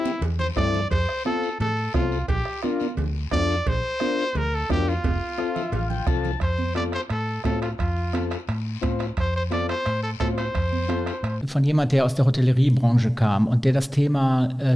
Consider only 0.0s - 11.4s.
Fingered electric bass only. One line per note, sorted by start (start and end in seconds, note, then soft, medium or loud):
0.21 0.49 E2 loud
0.57 0.84 G2 medium
0.91 1.05 F2 medium
1.60 1.87 A2 loud
1.94 2.22 C2 medium
2.28 2.42 A#1 medium
2.97 3.25 D2 loud
3.32 3.59 F2 medium
3.66 3.80 A#1 loud
4.35 4.63 D2 loud
4.70 4.97 F2 loud
5.04 5.18 F1 medium
5.72 6.00 A1 medium
6.07 6.34 C2 medium
6.41 6.96 F2 medium
7.10 7.38 A2 medium
7.45 7.72 A2 loud
7.79 8.34 F2 medium
8.48 8.76 A2 medium
8.83 9.10 A2 loud
9.17 9.73 F2 medium
9.86 10.14 A2 medium
10.20 10.48 A2 loud
10.55 11.10 F2 medium
11.23 11.41 A2 medium